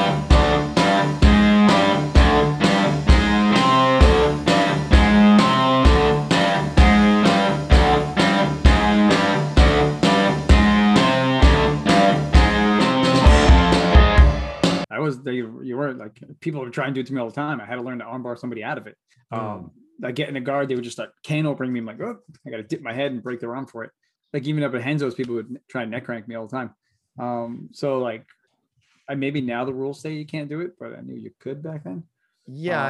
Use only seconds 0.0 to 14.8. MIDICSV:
0, 0, Header, 1, 3, 480
1, 0, Start_track
1, 0, Tempo, 462250
1, 314, Time_signature, 4, 2, 24, 8
1, 15415, End_track
2, 0, Start_track
2, 0, Title_t, "Overdriven electric guitar"
2, 0, Program_c, 0, 29
2, 78, Note_on_c, 0, 38, 63
2, 268, Note_off_c, 0, 38, 0
2, 313, Note_on_c, 0, 38, 95
2, 323, Note_on_c, 0, 50, 109
2, 544, Note_off_c, 0, 38, 0
2, 551, Note_off_c, 0, 50, 0
2, 556, Note_on_c, 0, 38, 67
2, 747, Note_off_c, 0, 38, 0
2, 797, Note_on_c, 0, 43, 89
2, 807, Note_on_c, 0, 55, 81
2, 1025, Note_off_c, 0, 43, 0
2, 1029, Note_on_c, 0, 38, 69
2, 1034, Note_off_c, 0, 55, 0
2, 1224, Note_off_c, 0, 38, 0
2, 1272, Note_on_c, 0, 44, 88
2, 1289, Note_on_c, 0, 56, 99
2, 1741, Note_off_c, 0, 44, 0
2, 1745, Note_on_c, 0, 43, 87
2, 1753, Note_off_c, 0, 56, 0
2, 1758, Note_on_c, 0, 55, 95
2, 1983, Note_off_c, 0, 43, 0
2, 1990, Note_off_c, 0, 55, 0
2, 1995, Note_on_c, 0, 38, 69
2, 2188, Note_off_c, 0, 38, 0
2, 2235, Note_on_c, 0, 38, 91
2, 2254, Note_on_c, 0, 50, 110
2, 2469, Note_off_c, 0, 38, 0
2, 2479, Note_off_c, 0, 50, 0
2, 2485, Note_on_c, 0, 38, 73
2, 2673, Note_off_c, 0, 38, 0
2, 2708, Note_on_c, 0, 43, 85
2, 2719, Note_on_c, 0, 55, 91
2, 2946, Note_off_c, 0, 43, 0
2, 2951, Note_off_c, 0, 55, 0
2, 2961, Note_on_c, 0, 38, 61
2, 3152, Note_off_c, 0, 38, 0
2, 3187, Note_on_c, 0, 44, 89
2, 3197, Note_on_c, 0, 56, 90
2, 3650, Note_off_c, 0, 44, 0
2, 3654, Note_on_c, 0, 48, 79
2, 3660, Note_off_c, 0, 56, 0
2, 3664, Note_on_c, 0, 60, 98
2, 4140, Note_off_c, 0, 48, 0
2, 4145, Note_off_c, 0, 60, 0
2, 4151, Note_on_c, 0, 38, 89
2, 4159, Note_on_c, 0, 50, 110
2, 4380, Note_off_c, 0, 38, 0
2, 4392, Note_on_c, 0, 38, 76
2, 4393, Note_off_c, 0, 50, 0
2, 4589, Note_off_c, 0, 38, 0
2, 4635, Note_on_c, 0, 43, 79
2, 4652, Note_on_c, 0, 55, 86
2, 4862, Note_off_c, 0, 43, 0
2, 4866, Note_on_c, 0, 38, 68
2, 4880, Note_off_c, 0, 55, 0
2, 5066, Note_off_c, 0, 38, 0
2, 5098, Note_on_c, 0, 44, 98
2, 5117, Note_on_c, 0, 56, 103
2, 5584, Note_off_c, 0, 44, 0
2, 5589, Note_off_c, 0, 56, 0
2, 5591, Note_on_c, 0, 48, 81
2, 5593, Note_on_c, 0, 60, 98
2, 6060, Note_off_c, 0, 48, 0
2, 6065, Note_on_c, 0, 38, 94
2, 6072, Note_off_c, 0, 60, 0
2, 6077, Note_on_c, 0, 50, 100
2, 6296, Note_off_c, 0, 38, 0
2, 6309, Note_on_c, 0, 38, 77
2, 6314, Note_off_c, 0, 50, 0
2, 6509, Note_off_c, 0, 38, 0
2, 6559, Note_on_c, 0, 43, 89
2, 6565, Note_on_c, 0, 55, 86
2, 6795, Note_off_c, 0, 43, 0
2, 6798, Note_off_c, 0, 55, 0
2, 6805, Note_on_c, 0, 38, 62
2, 6997, Note_off_c, 0, 38, 0
2, 7030, Note_on_c, 0, 44, 84
2, 7034, Note_on_c, 0, 56, 90
2, 7509, Note_off_c, 0, 44, 0
2, 7513, Note_on_c, 0, 43, 86
2, 7514, Note_off_c, 0, 56, 0
2, 7519, Note_on_c, 0, 55, 105
2, 7746, Note_off_c, 0, 43, 0
2, 7751, Note_on_c, 0, 38, 65
2, 7756, Note_off_c, 0, 55, 0
2, 7951, Note_off_c, 0, 38, 0
2, 7994, Note_on_c, 0, 38, 101
2, 8007, Note_on_c, 0, 50, 100
2, 8229, Note_off_c, 0, 38, 0
2, 8240, Note_off_c, 0, 50, 0
2, 8242, Note_on_c, 0, 38, 75
2, 8437, Note_off_c, 0, 38, 0
2, 8480, Note_on_c, 0, 43, 92
2, 8486, Note_on_c, 0, 55, 97
2, 8717, Note_off_c, 0, 43, 0
2, 8720, Note_off_c, 0, 55, 0
2, 8721, Note_on_c, 0, 38, 69
2, 8917, Note_off_c, 0, 38, 0
2, 8985, Note_on_c, 0, 44, 97
2, 8992, Note_on_c, 0, 56, 92
2, 9439, Note_off_c, 0, 44, 0
2, 9444, Note_on_c, 0, 43, 98
2, 9451, Note_off_c, 0, 56, 0
2, 9456, Note_on_c, 0, 55, 95
2, 9679, Note_off_c, 0, 43, 0
2, 9685, Note_off_c, 0, 55, 0
2, 9703, Note_on_c, 0, 38, 65
2, 9888, Note_off_c, 0, 38, 0
2, 9940, Note_on_c, 0, 38, 92
2, 9950, Note_on_c, 0, 50, 100
2, 10168, Note_off_c, 0, 38, 0
2, 10173, Note_off_c, 0, 50, 0
2, 10183, Note_on_c, 0, 38, 77
2, 10368, Note_off_c, 0, 38, 0
2, 10420, Note_on_c, 0, 43, 79
2, 10436, Note_on_c, 0, 55, 107
2, 10648, Note_off_c, 0, 43, 0
2, 10656, Note_off_c, 0, 55, 0
2, 10659, Note_on_c, 0, 38, 66
2, 10847, Note_off_c, 0, 38, 0
2, 10907, Note_on_c, 0, 44, 84
2, 10923, Note_on_c, 0, 56, 108
2, 11371, Note_off_c, 0, 44, 0
2, 11375, Note_on_c, 0, 48, 92
2, 11379, Note_off_c, 0, 56, 0
2, 11393, Note_on_c, 0, 60, 104
2, 11839, Note_off_c, 0, 48, 0
2, 11843, Note_on_c, 0, 38, 98
2, 11854, Note_off_c, 0, 60, 0
2, 11862, Note_on_c, 0, 50, 94
2, 12074, Note_off_c, 0, 38, 0
2, 12087, Note_on_c, 0, 38, 73
2, 12088, Note_off_c, 0, 50, 0
2, 12279, Note_off_c, 0, 38, 0
2, 12314, Note_on_c, 0, 43, 86
2, 12330, Note_on_c, 0, 55, 97
2, 12553, Note_off_c, 0, 43, 0
2, 12561, Note_off_c, 0, 55, 0
2, 12573, Note_on_c, 0, 38, 66
2, 12762, Note_off_c, 0, 38, 0
2, 12802, Note_on_c, 0, 44, 90
2, 12821, Note_on_c, 0, 56, 96
2, 13273, Note_off_c, 0, 44, 0
2, 13277, Note_on_c, 0, 48, 95
2, 13285, Note_off_c, 0, 56, 0
2, 13294, Note_on_c, 0, 60, 95
2, 13736, Note_off_c, 0, 48, 0
2, 13740, Note_on_c, 0, 38, 97
2, 13745, Note_off_c, 0, 60, 0
2, 13749, Note_on_c, 0, 50, 113
2, 13969, Note_off_c, 0, 38, 0
2, 13973, Note_on_c, 0, 41, 104
2, 13980, Note_off_c, 0, 50, 0
2, 13984, Note_on_c, 0, 53, 108
2, 14453, Note_off_c, 0, 41, 0
2, 14457, Note_on_c, 0, 44, 93
2, 14461, Note_off_c, 0, 53, 0
2, 14471, Note_on_c, 0, 56, 100
2, 14698, Note_off_c, 0, 44, 0
2, 14704, Note_off_c, 0, 56, 0
2, 14704, Note_on_c, 0, 38, 74
2, 14899, Note_off_c, 0, 38, 0
2, 15415, End_track
3, 0, Start_track
3, 0, Title_t, "Drums"
3, 316, Note_on_c, 9, 46, 44
3, 318, Note_on_c, 9, 36, 87
3, 318, Note_on_c, 9, 38, 97
3, 420, Note_off_c, 9, 46, 0
3, 421, Note_off_c, 9, 36, 0
3, 422, Note_off_c, 9, 38, 0
3, 796, Note_on_c, 9, 46, 53
3, 798, Note_on_c, 9, 38, 115
3, 900, Note_off_c, 9, 46, 0
3, 902, Note_off_c, 9, 38, 0
3, 1268, Note_on_c, 9, 46, 50
3, 1270, Note_on_c, 9, 38, 105
3, 1278, Note_on_c, 9, 36, 99
3, 1372, Note_off_c, 9, 46, 0
3, 1374, Note_off_c, 9, 38, 0
3, 1382, Note_off_c, 9, 36, 0
3, 1749, Note_on_c, 9, 46, 50
3, 1751, Note_on_c, 9, 38, 106
3, 1853, Note_off_c, 9, 46, 0
3, 1855, Note_off_c, 9, 38, 0
3, 2234, Note_on_c, 9, 46, 44
3, 2236, Note_on_c, 9, 38, 91
3, 2243, Note_on_c, 9, 36, 92
3, 2338, Note_off_c, 9, 46, 0
3, 2340, Note_off_c, 9, 38, 0
3, 2347, Note_off_c, 9, 36, 0
3, 2737, Note_on_c, 9, 46, 54
3, 2739, Note_on_c, 9, 38, 105
3, 2841, Note_off_c, 9, 46, 0
3, 2843, Note_off_c, 9, 38, 0
3, 3208, Note_on_c, 9, 36, 100
3, 3212, Note_on_c, 9, 46, 54
3, 3214, Note_on_c, 9, 38, 100
3, 3312, Note_off_c, 9, 36, 0
3, 3316, Note_off_c, 9, 46, 0
3, 3318, Note_off_c, 9, 38, 0
3, 3691, Note_on_c, 9, 46, 55
3, 3693, Note_on_c, 9, 38, 102
3, 3795, Note_off_c, 9, 46, 0
3, 3797, Note_off_c, 9, 38, 0
3, 4159, Note_on_c, 9, 46, 51
3, 4161, Note_on_c, 9, 38, 92
3, 4163, Note_on_c, 9, 36, 91
3, 4263, Note_off_c, 9, 46, 0
3, 4265, Note_off_c, 9, 38, 0
3, 4266, Note_off_c, 9, 36, 0
3, 4646, Note_on_c, 9, 46, 53
3, 4648, Note_on_c, 9, 38, 110
3, 4750, Note_off_c, 9, 46, 0
3, 4752, Note_off_c, 9, 38, 0
3, 5118, Note_on_c, 9, 36, 96
3, 5120, Note_on_c, 9, 46, 50
3, 5122, Note_on_c, 9, 38, 105
3, 5222, Note_off_c, 9, 36, 0
3, 5224, Note_off_c, 9, 46, 0
3, 5226, Note_off_c, 9, 38, 0
3, 5591, Note_on_c, 9, 46, 49
3, 5593, Note_on_c, 9, 38, 104
3, 5695, Note_off_c, 9, 46, 0
3, 5697, Note_off_c, 9, 38, 0
3, 6072, Note_on_c, 9, 46, 46
3, 6074, Note_on_c, 9, 38, 91
3, 6076, Note_on_c, 9, 36, 90
3, 6175, Note_off_c, 9, 46, 0
3, 6178, Note_off_c, 9, 38, 0
3, 6180, Note_off_c, 9, 36, 0
3, 6548, Note_on_c, 9, 46, 58
3, 6550, Note_on_c, 9, 38, 113
3, 6652, Note_off_c, 9, 46, 0
3, 6654, Note_off_c, 9, 38, 0
3, 7033, Note_on_c, 9, 46, 56
3, 7035, Note_on_c, 9, 38, 99
3, 7042, Note_on_c, 9, 36, 101
3, 7137, Note_off_c, 9, 46, 0
3, 7139, Note_off_c, 9, 38, 0
3, 7146, Note_off_c, 9, 36, 0
3, 7531, Note_on_c, 9, 46, 53
3, 7533, Note_on_c, 9, 38, 103
3, 7635, Note_off_c, 9, 46, 0
3, 7637, Note_off_c, 9, 38, 0
3, 8012, Note_on_c, 9, 36, 85
3, 8018, Note_on_c, 9, 46, 49
3, 8020, Note_on_c, 9, 38, 89
3, 8116, Note_off_c, 9, 36, 0
3, 8122, Note_off_c, 9, 46, 0
3, 8124, Note_off_c, 9, 38, 0
3, 8507, Note_on_c, 9, 46, 54
3, 8509, Note_on_c, 9, 38, 113
3, 8611, Note_off_c, 9, 46, 0
3, 8613, Note_off_c, 9, 38, 0
3, 8980, Note_on_c, 9, 36, 102
3, 8987, Note_on_c, 9, 46, 51
3, 8989, Note_on_c, 9, 38, 114
3, 9084, Note_off_c, 9, 36, 0
3, 9091, Note_off_c, 9, 46, 0
3, 9093, Note_off_c, 9, 38, 0
3, 9455, Note_on_c, 9, 46, 51
3, 9457, Note_on_c, 9, 38, 105
3, 9558, Note_off_c, 9, 46, 0
3, 9561, Note_off_c, 9, 38, 0
3, 9936, Note_on_c, 9, 46, 47
3, 9938, Note_on_c, 9, 38, 90
3, 9942, Note_on_c, 9, 36, 82
3, 10040, Note_off_c, 9, 46, 0
3, 10042, Note_off_c, 9, 38, 0
3, 10046, Note_off_c, 9, 36, 0
3, 10413, Note_on_c, 9, 46, 52
3, 10415, Note_on_c, 9, 38, 103
3, 10517, Note_off_c, 9, 46, 0
3, 10519, Note_off_c, 9, 38, 0
3, 10894, Note_on_c, 9, 46, 53
3, 10896, Note_on_c, 9, 38, 107
3, 10904, Note_on_c, 9, 36, 99
3, 10998, Note_off_c, 9, 46, 0
3, 11000, Note_off_c, 9, 38, 0
3, 11008, Note_off_c, 9, 36, 0
3, 11378, Note_on_c, 9, 46, 49
3, 11380, Note_on_c, 9, 38, 114
3, 11481, Note_off_c, 9, 46, 0
3, 11483, Note_off_c, 9, 38, 0
3, 11860, Note_on_c, 9, 46, 49
3, 11862, Note_on_c, 9, 38, 96
3, 11865, Note_on_c, 9, 36, 90
3, 11964, Note_off_c, 9, 46, 0
3, 11966, Note_off_c, 9, 38, 0
3, 11969, Note_off_c, 9, 36, 0
3, 12343, Note_on_c, 9, 46, 56
3, 12345, Note_on_c, 9, 38, 107
3, 12447, Note_off_c, 9, 46, 0
3, 12449, Note_off_c, 9, 38, 0
3, 12818, Note_on_c, 9, 36, 97
3, 12822, Note_on_c, 9, 46, 50
3, 12824, Note_on_c, 9, 38, 108
3, 12922, Note_off_c, 9, 36, 0
3, 12925, Note_off_c, 9, 46, 0
3, 12927, Note_off_c, 9, 38, 0
3, 13287, Note_on_c, 9, 38, 57
3, 13391, Note_off_c, 9, 38, 0
3, 13530, Note_on_c, 9, 38, 74
3, 13634, Note_off_c, 9, 38, 0
3, 13647, Note_on_c, 9, 38, 77
3, 13751, Note_off_c, 9, 38, 0
3, 13768, Note_on_c, 9, 36, 99
3, 13774, Note_on_c, 9, 49, 108
3, 13774, Note_on_c, 9, 57, 55
3, 13872, Note_off_c, 9, 36, 0
3, 13877, Note_off_c, 9, 49, 0
3, 13877, Note_off_c, 9, 57, 0
3, 14007, Note_on_c, 9, 36, 104
3, 14110, Note_off_c, 9, 36, 0
3, 14248, Note_on_c, 9, 57, 66
3, 14250, Note_on_c, 9, 38, 119
3, 14352, Note_off_c, 9, 57, 0
3, 14354, Note_off_c, 9, 38, 0
3, 14485, Note_on_c, 9, 36, 111
3, 14589, Note_off_c, 9, 36, 0
3, 14719, Note_on_c, 9, 57, 64
3, 14723, Note_on_c, 9, 36, 99
3, 14823, Note_off_c, 9, 57, 0
3, 14827, Note_off_c, 9, 36, 0
3, 15195, Note_on_c, 9, 57, 68
3, 15197, Note_on_c, 9, 38, 119
3, 15299, Note_off_c, 9, 57, 0
3, 15301, Note_off_c, 9, 38, 0
3, 15415, End_track
0, 0, End_of_file